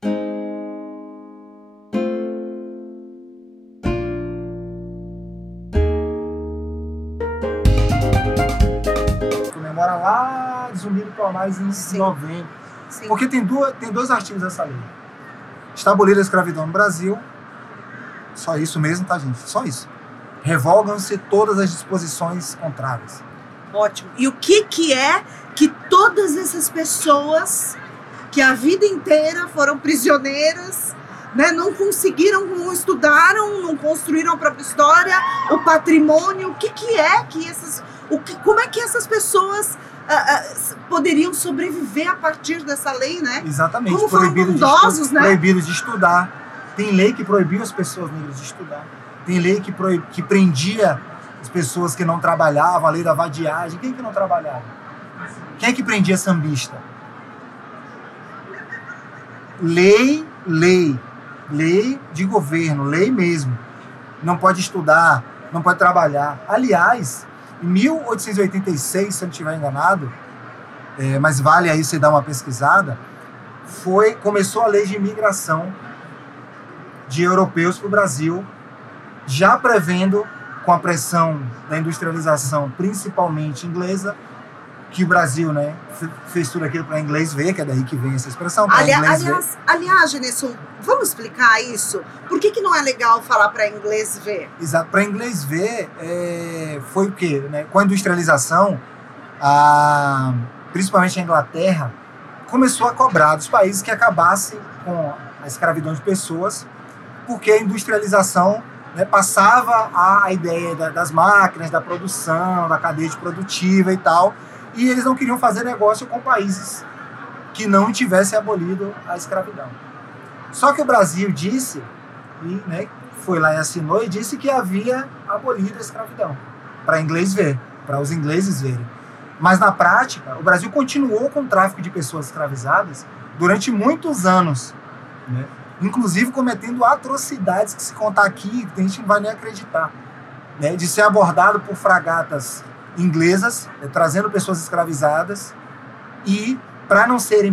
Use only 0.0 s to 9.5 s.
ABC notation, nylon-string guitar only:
X:1
M:4/4
L:1/16
Q:1/4=126
K:Ab
V:1 name="Nylon-string guitar"
[A,CE]16 | [=A,CF]16 | [B,=DF]16 | [B,EA]12- [B,EA]2 [B,EA]2 |
[CEA]2 z [CEG] z [CEA]2 z [CEA] z [CEA]2 z [CEA]2 z |]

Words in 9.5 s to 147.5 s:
comemora lá de Zumbi do Palmares em Sim. novembro. Sim. Porque tem, duas, tem dois artigos dessa lei. Estabolida a escravidão no Brasil Só isso mesmo, tá, gente? Só isso. Revogam-se todas as disposições contrárias. Ótimo. E o que, que é que todas essas pessoas que a vida inteira foram prisioneiras, né, não conseguiram, não estudaram, não construíram a própria história, o patrimônio, o que, que é que essas. O que, como é que essas pessoas ah, ah, poderiam sobreviver a partir dessa lei, né? Exatamente. Como foram proibido, de bondosos, estu- né? proibido de estudar. Tem lei que proibiu as pessoas negras de estudar. Tem lei que, proib... que prendia as pessoas que não trabalhavam, a lei da vadiagem. Quem que não trabalhava? Quem é que prendia sambista? Lei, lei. Lei de governo, lei mesmo. Não pode estudar, não pode trabalhar. Aliás, em 1886, se eu não estiver enganado, é, mas vale aí você dar uma pesquisada, foi começou a lei de imigração de europeus para o Brasil, já prevendo, com a pressão da industrialização, principalmente inglesa, que o Brasil né, fe- fez tudo aquilo para inglês ver, que é daí que vem essa expressão, Ali- inglês ver. aliás, aliás, Genesson, vamos explicar isso? Por que, que não é legal falar para inglês ver? Exato. Para inglês ver, é, foi o quê? Né? Com a industrialização, a, principalmente a Inglaterra, começou a cobrar dos países que acabassem com a escravidão de pessoas, porque a industrialização né, passava a, ideia da- das máquinas, da produção, da cadeia de produtiva e tal, e eles não queriam fazer negócio com países que não tivessem abolido a escravidão. Só que o Brasil disse, e né, foi lá e assinou e disse que havia abolido a escravidão, para inglês ver, para os ingleses verem. Mas na prática, o Brasil continuou com o tráfico de pessoas escravizadas durante muitos anos, né? inclusive cometendo atrocidades que se contar aqui, a gente não vai nem acreditar, né? de ser abordado por fragatas inglesas, né, trazendo pessoas escravizadas, e para não serem